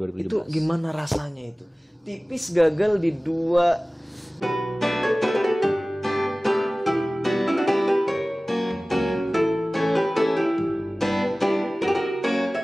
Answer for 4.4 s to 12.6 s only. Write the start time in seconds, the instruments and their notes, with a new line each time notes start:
4.40 upright bass B1, hollow-body jazz guitar F#4 B4
4.81 steel-string acoustic guitar A3 B3 D4 F#4, hollow-body jazz guitar B4 D5
5.03 hollow-body jazz guitar A4 C#5
5.22 steel-string acoustic guitar A3 B3 D4 F#4, hollow-body jazz guitar F#4 B4
5.28 hollow-body jazz guitar A4
5.35 hollow-body jazz guitar G4 B4
5.44 hollow-body jazz guitar F#4 A4
5.62 upright bass G1, hollow-body jazz guitar D4 G4
6.03 steel-string acoustic guitar A3 B3 D4 G4
6.44 steel-string acoustic guitar A3 B3 D4 G4, hollow-body jazz guitar G4 B4
6.86 upright bass E1, hollow-body jazz guitar E4 G4
7.24 steel-string acoustic guitar G3 B3 E4 F#4, hollow-body jazz guitar B3 F#4
7.48 hollow-body jazz guitar C#4 E4
7.57 hollow-body jazz guitar D4 F#4
7.67 steel-string acoustic guitar G3 B3 E4 F#4, hollow-body jazz guitar E4 G4
7.88 hollow-body jazz guitar G4 B4
8.07 upright bass F#1, hollow-body jazz guitar A#4 C#5
8.48 steel-string acoustic guitar F#3 A#3 C#4 F#4
8.71 upright bass E2
8.90 upright bass C#2, steel-string acoustic guitar F#3 A#3 C#4 F#4, hollow-body jazz guitar C#4 F#4
9.13 upright bass A#1
9.33 upright bass A1, hollow-body jazz guitar E4 A4
9.74 steel-string acoustic guitar E3 A3 C#4 E4, hollow-body jazz guitar A4 C#5
9.95 hollow-body jazz guitar G4 B4
10.16 steel-string acoustic guitar E3 A3 C#4 E4, hollow-body jazz guitar E4 A4
10.37 hollow-body jazz guitar E4 G4
10.58 upright bass G1
11.01 steel-string acoustic guitar G3 B3 D4 E4
11.40 steel-string acoustic guitar G3 B3 D4 E4, hollow-body jazz guitar E4 G4
11.81 upright bass F#1, hollow-body jazz guitar F#4 A#4
11.88 hollow-body jazz guitar G4
11.95 hollow-body jazz guitar F#4 A#4
12.23 steel-string acoustic guitar F#3 A#3 C#4 F#4, hollow-body jazz guitar A#4 C#5
12.55 hollow-body jazz guitar C#5 E5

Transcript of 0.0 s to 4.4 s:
2017. itu gimana rasanya itu? Tipis gagal di 2